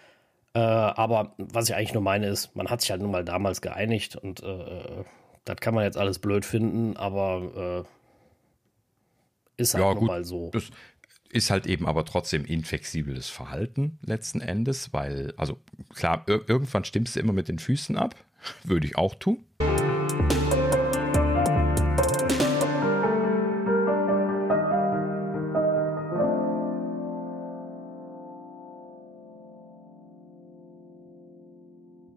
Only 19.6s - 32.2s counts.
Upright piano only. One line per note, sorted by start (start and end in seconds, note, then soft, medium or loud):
19.67 20.26 G4 medium
20.30 20.48 A4 medium
20.51 20.69 C5 medium
20.72 21.11 C5 medium
21.14 21.32 D5 medium
21.35 21.94 F5 medium
21.98 22.38 C5 medium
22.40 22.58 D5 medium
22.61 22.79 C5 medium
22.82 23.00 A#4 loud
23.03 23.62 A4 medium
23.66 23.84 A#4 medium
23.87 24.05 D5 medium
24.08 24.47 D5 medium
24.50 24.68 D#5 loud
24.71 25.30 F5 medium
25.55 26.14 D#5 medium
26.18 27.40 D5 medium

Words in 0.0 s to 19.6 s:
Äh, aber was ich eigentlich nur meine ist, man hat sich halt nun mal damals geeinigt und äh, das kann man jetzt alles blöd finden, aber äh, ist halt ja, nun mal so. Das ist halt eben aber trotzdem inflexibles Verhalten letzten Endes, weil, also klar, ir irgendwann stimmst du immer mit den Füßen ab, würde ich auch tun,